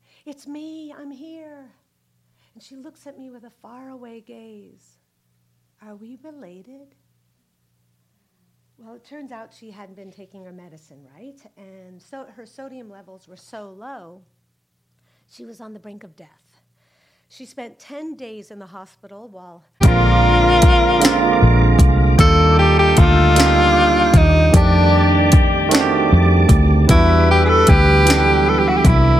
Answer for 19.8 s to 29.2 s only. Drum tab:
HH |x-xx-x|x-xx-x|x-xx-x|x-xx-x|
SD |---o--|---o--|---o--|---o--|
BD |o-o--o|o-o--o|o-o--o|o-o--o|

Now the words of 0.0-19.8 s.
it's me, I'm here. And she looks at me with a faraway gaze. Are we related? Well, it turns out she hadn't been taking her medicine right, and so her sodium levels were so low, she was on the brink of death. She spent 10 days in the hospital while